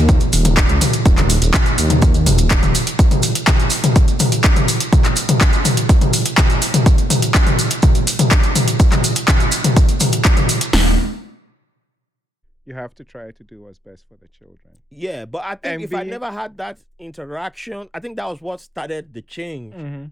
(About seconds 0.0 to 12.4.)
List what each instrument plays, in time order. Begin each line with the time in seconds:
Already playing: detuned saw bass D#2
0.09 kick, closed hi-hat, mid tom, maracas
0.20 closed hi-hat, maracas
0.33 detuned saw bass D#1, open hi-hat, maracas
0.45 closed hi-hat, mid tom, maracas
0.57 kick, clap, closed hi-hat, maracas
0.69 detuned saw bass C#2, closed hi-hat, maracas
0.81 open hi-hat, mid tom, maracas
0.93 closed hi-hat, maracas
1.05 detuned saw bass D#1, kick, closed hi-hat, maracas
1.18 clap, closed hi-hat, mid tom, maracas
1.30 open hi-hat, maracas
1.42 detuned saw bass D#1, closed hi-hat, maracas
1.54 kick, clap, closed hi-hat, mid tom, maracas
1.66 closed hi-hat, maracas
1.78 detuned saw bass D#2, open hi-hat, maracas
1.90 closed hi-hat, mid tom, maracas
2.02 kick, closed hi-hat, maracas
2.14 closed hi-hat, maracas
2.26 detuned saw bass D#1, open hi-hat, mid tom, maracas
2.38 closed hi-hat, maracas
2.50 kick, clap, closed hi-hat, maracas
2.63 detuned saw bass D#1, closed hi-hat, mid tom, maracas
2.75 open hi-hat, maracas
2.87 closed hi-hat, maracas
2.99 kick, closed hi-hat, maracas
3.11 closed hi-hat, mid tom, maracas
3.23 open hi-hat, maracas
3.35 closed hi-hat, maracas
3.47 kick, clap, closed hi-hat, mid tom, maracas
3.60 closed hi-hat, maracas
3.70 open hi-hat, maracas
3.84 closed hi-hat, mid tom, maracas
3.96 kick, closed hi-hat, maracas
4.08 closed hi-hat, maracas
4.20 open hi-hat, mid tom, maracas
4.32 closed hi-hat, maracas
4.44 kick, clap, closed hi-hat, maracas
4.56 closed hi-hat, mid tom, maracas
4.68 open hi-hat, maracas
4.80 closed hi-hat, maracas
4.93 kick, closed hi-hat, mid tom, maracas
5.04 clap, closed hi-hat, maracas
5.16 open hi-hat, maracas
5.29 closed hi-hat, mid tom, maracas
5.41 kick, clap, closed hi-hat, maracas
5.53 closed hi-hat, maracas
5.65 open hi-hat, mid tom, maracas
5.77 closed hi-hat, maracas
5.89 kick, closed hi-hat, maracas
6.01 closed hi-hat, mid tom, maracas
6.13 open hi-hat, maracas
6.25 closed hi-hat, maracas
6.38 kick, clap, closed hi-hat, mid tom, maracas
6.50 closed hi-hat, maracas
6.62 open hi-hat, maracas
6.74 closed hi-hat, mid tom, maracas
6.86 kick, closed hi-hat, maracas
6.98 closed hi-hat, maracas
7.10 open hi-hat, mid tom, maracas
7.22 closed hi-hat, maracas
7.34 kick, clap, closed hi-hat, maracas
7.47 closed hi-hat, mid tom, maracas
7.59 open hi-hat, maracas
7.70 closed hi-hat, maracas
7.82 kick, closed hi-hat, mid tom, maracas
7.95 closed hi-hat, maracas
8.07 open hi-hat, maracas
8.19 closed hi-hat, mid tom, maracas
8.31 kick, clap, closed hi-hat, maracas
8.43 closed hi-hat, maracas
8.55 open hi-hat, mid tom, maracas
8.68 closed hi-hat, maracas
8.80 kick, closed hi-hat, maracas
8.92 clap, closed hi-hat, mid tom, maracas
9.04 open hi-hat, maracas
9.15 closed hi-hat, maracas
9.28 kick, clap, closed hi-hat, mid tom, maracas
9.40 closed hi-hat, maracas
9.52 open hi-hat, maracas
9.64 closed hi-hat, mid tom, maracas
9.76 kick, closed hi-hat, maracas
9.89 closed hi-hat, maracas
10.00 open hi-hat, mid tom, maracas
10.12 closed hi-hat, maracas
10.25 kick, clap, closed hi-hat, maracas
10.37 closed hi-hat, mid tom, maracas
10.49 open hi-hat, maracas
10.61 closed hi-hat, maracas
10.73 detuned saw bass D#1, snare, open hi-hat